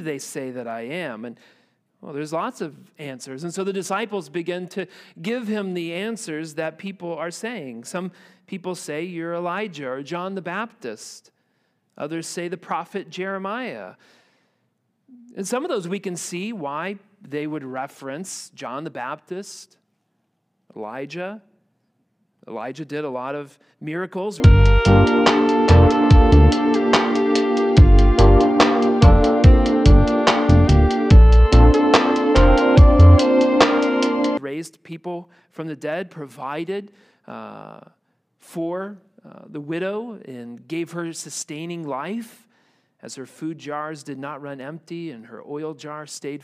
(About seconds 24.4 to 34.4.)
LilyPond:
<<
  \new Staff \with { instrumentName = "String section" } { \time 4/4 \key g \minor \tempo 4 = 72 << { a''1 | g''1 | <a'' c'''>1 | } \\ { <g' f''>1~ | <g' f''>1 | <bes d''>1 | } >> }
  \new Staff \with { instrumentName = "Alto saxophone" } { \time 4/4 \key g \minor bes'4 a'8. a'4 g'4~ g'16 | f'4 r8 d'8 c'8 d'4 g'8 | a'8. a'8. bes'8 d''8 c''8 bes'8. r16 | }
  \new Staff \with { instrumentName = "Tine electric piano" } { \time 4/4 \key g \minor r8 <bes d' f' g'>4 <bes d' f' a'>2~ <bes d' f' a'>8~ | <bes d' f' a'>8 <bes d' f' g'>4 <bes d' f' a'>2~ <bes d' f' a'>8 | r8 <c' d' f' a'>4 <c' d' f' c''>2~ <c' d' f' c''>8 | }
  \new Staff \with { instrumentName = "Analog synth bass" } { \clef bass \time 4/4 \key g \minor g,,8 g,,16 r8. f,,16 r16 d,16 d,16 r4. | g,,8 g,,16 r8. f,,16 r8. g,,16 r8 f,,16 d,,16 r16 | bes,,8 bes,,16 r8. f,,16 r16 f,16 f,16 r4. | }
  \new DrumStaff \with { instrumentName = "Drums" } \drummode { \time 4/4 <hh bd>16 hh16 hh16 hh16 <hc hh>16 hh16 <hc hh>16 hh16 <hh bd>16 hh16 hh16 hh16 <hc hh>16 hh16 hh16 hh16 | <hh bd>16 hh16 hh16 hh16 <hc hh>16 hh16 <hh bd>16 hh16 <hh bd>16 hh16 <hh bd>16 hh16 <hc hh>16 hh16 hh16 hh16 | <hh bd>16 hh16 hh16 hh16 <hc hh>16 hh16 <hc hh>16 hh16 <hh bd>16 hh16 hh16 hh16 <hc hh>16 hh16 hh16 hh16 | }
>>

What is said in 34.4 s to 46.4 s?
raised people from the dead, provided uh, for uh, the widow, and gave her sustaining life as her food jars did not run empty and her oil jar stayed